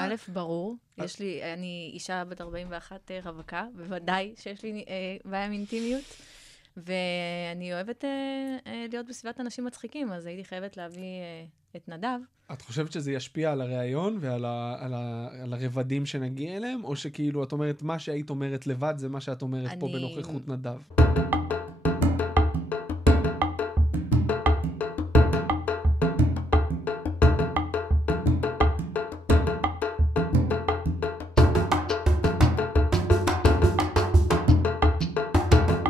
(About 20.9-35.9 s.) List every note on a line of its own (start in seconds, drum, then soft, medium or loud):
20.98 bombo rim soft
20.98 bombo low medium
20.98 cowbell medium
20.98 djembe slap soft
20.98 djembe bass medium
20.98 low conga medium
21.15 bombo rim soft
21.15 cowbell soft
21.15 djembe slap soft
21.15 high conga medium
21.33 bombo rim medium
21.33 djembe tone medium
21.33 high conga soft
21.50 bombo rim soft
21.50 cowbell soft
21.50 djembe slap medium
21.50 high conga soft
21.68 djembe slap soft
21.68 high conga soft
21.85 bombo rim soft
21.85 cowbell soft
21.85 djembe tone medium
21.85 high conga medium
22.01 bombo rim soft
22.01 high conga soft
22.01 djembe bass medium
22.01 low conga medium
22.19 cowbell soft
22.19 djembe slap medium
22.37 bombo rim medium
22.37 bombo low medium
22.37 cowbell soft
22.37 djembe tone medium
22.54 bombo rim soft
22.54 djembe slap soft
22.54 high conga soft
22.72 cowbell soft
22.72 djembe slap soft
22.89 djembe slap medium
22.89 djembe tone medium
23.07 bombo rim soft
23.07 bombo low medium
23.07 cowbell medium
23.07 high conga soft
23.07 djembe bass medium
23.07 low conga medium
23.24 cowbell soft
23.24 high conga soft
23.42 bombo rim medium
23.42 djembe tone medium
23.59 cowbell soft
23.59 djembe slap soft
23.77 bombo rim soft
23.77 bombo low loud
23.93 djembe tone medium
23.93 high conga medium
24.12 djembe bass medium
24.12 low conga medium
24.29 bombo rim soft
24.29 cowbell medium
24.29 djembe slap soft
24.46 bombo rim medium
24.46 bombo low medium
24.46 cowbell soft
24.46 djembe slap soft
24.46 djembe tone medium
24.64 djembe slap soft
24.64 high conga medium
24.81 cowbell soft
24.81 djembe slap soft
24.81 high conga soft
24.98 djembe slap medium
24.98 djembe tone medium
25.15 bombo rim soft
25.15 bombo low medium
25.15 cowbell medium
25.15 high conga soft
25.15 low conga medium
25.15 djembe bass medium
25.33 cowbell soft
25.33 high conga medium
25.50 bombo rim medium
25.50 djembe tone medium
25.68 cowbell medium
25.68 djembe slap medium
25.85 bombo rim soft
25.85 bombo low medium
26.02 cowbell medium
26.02 high conga medium
26.19 djembe bass medium
26.19 low conga medium
26.36 bombo rim soft
26.36 djembe slap medium
26.53 bombo rim medium
26.53 bombo low medium
26.53 cowbell soft
26.53 djembe slap soft
26.53 djembe tone medium
26.70 djembe slap soft
26.70 high conga soft
26.87 cowbell soft
26.87 djembe slap soft
26.87 high conga soft
27.05 djembe slap medium
27.05 djembe tone medium
27.22 bombo rim soft
27.22 bombo low medium
27.22 cowbell medium
27.22 high conga soft
27.22 djembe bass medium
27.22 low conga medium
27.39 cowbell soft
27.39 high conga soft
27.56 bombo rim medium
27.56 djembe tone medium
27.74 cowbell soft
27.74 djembe slap medium
27.91 bombo rim soft
27.91 bombo low medium
28.08 cowbell soft
28.08 djembe tone medium
28.08 high conga soft
28.26 djembe bass medium
28.26 low conga medium
28.43 bombo rim soft
28.43 cowbell soft
28.43 djembe slap medium
28.60 bombo rim medium
28.60 bombo low medium
28.60 cowbell soft
28.60 djembe slap soft
28.60 djembe tone medium
28.77 djembe slap soft
28.77 high conga soft
28.94 cowbell soft
28.94 djembe slap soft
28.94 high conga soft
29.12 djembe slap medium
29.29 bombo low medium
29.29 cowbell medium
29.29 high conga soft
29.29 djembe bass medium
29.29 low conga medium
29.47 cowbell soft
29.47 high conga soft
29.64 bombo rim medium
29.64 djembe slap soft
29.64 djembe tone medium
29.82 cowbell soft
29.82 djembe slap medium
29.99 bombo low medium
29.99 djembe slap soft
30.16 cowbell soft
30.16 djembe slap soft
30.16 djembe tone medium
30.16 high conga medium
30.33 djembe bass medium
30.33 low conga medium
30.50 bombo rim soft
30.50 cowbell soft
30.50 djembe slap soft
30.50 high conga soft
30.68 bombo rim medium
30.68 cowbell soft
30.68 djembe bass soft
30.86 high conga soft
30.86 djembe bass soft
31.02 cowbell soft
31.02 djembe slap soft
31.02 high conga soft
31.20 djembe slap medium
31.37 bombo rim soft
31.37 bombo low medium
31.37 cowbell medium
31.37 djembe tone loud
31.37 high conga soft
31.37 low conga medium
31.37 djembe bass medium
31.37 shekere medium
31.55 cowbell soft
31.55 djembe tone medium
31.55 high conga medium
31.72 bombo rim medium
31.72 djembe slap medium
31.72 djembe tone medium
31.89 cowbell medium
31.89 djembe slap medium
31.89 shekere soft
32.06 bombo rim soft
32.06 bombo low medium
32.06 djembe tone medium
32.23 cowbell medium
32.23 djembe tone medium
32.23 high conga medium
32.23 djembe tone medium
32.23 shekere soft
32.40 djembe slap medium
32.40 djembe bass medium
32.40 low conga medium
32.40 shekere medium
32.57 bombo rim soft
32.57 cowbell medium
32.57 djembe slap medium
32.75 bombo low medium
32.75 cowbell soft
32.75 djembe tone medium
32.92 djembe slap soft
32.92 djembe tone loud
32.92 high conga medium
32.92 shekere soft
33.10 cowbell medium
33.10 djembe slap soft
33.10 high conga soft
33.10 djembe bass medium
33.27 djembe slap medium
33.27 djembe tone medium
33.27 shekere soft
33.45 bombo rim soft
33.45 bombo low medium
33.45 cowbell medium
33.45 high conga soft
33.45 djembe tone loud
33.45 djembe bass medium
33.45 low conga medium
33.45 shekere medium
33.62 cowbell medium
33.62 high conga medium
33.62 djembe bass medium
33.79 bombo rim medium
33.79 djembe slap medium
33.79 djembe tone medium
33.96 cowbell medium
33.96 djembe slap medium
33.96 djembe tone loud
33.96 shekere soft
34.14 bombo rim soft
34.14 bombo low medium
34.14 djembe bass medium
34.30 cowbell medium
34.30 djembe slap medium
34.30 high conga medium
34.30 djembe tone medium
34.30 shekere soft
34.48 low conga medium
34.48 djembe bass medium
34.48 shekere medium
34.65 bombo rim soft
34.65 cowbell medium
34.82 bombo rim medium
34.82 bombo low medium
34.82 cowbell medium
34.82 djembe slap soft
34.82 djembe tone medium
35.00 djembe slap soft
35.00 high conga medium
35.00 shekere soft
35.17 cowbell medium
35.17 djembe slap soft
35.17 high conga soft
35.34 djembe slap medium
35.34 djembe tone medium
35.34 djembe tone loud
35.34 shekere soft
35.51 bombo rim soft
35.51 bombo low medium
35.51 cowbell medium
35.51 djembe slap medium
35.51 high conga soft
35.51 low conga medium
35.51 djembe bass medium
35.51 shekere medium
35.68 cowbell medium
35.68 djembe tone medium
35.68 high conga medium
35.86 bombo rim medium
35.86 djembe tone medium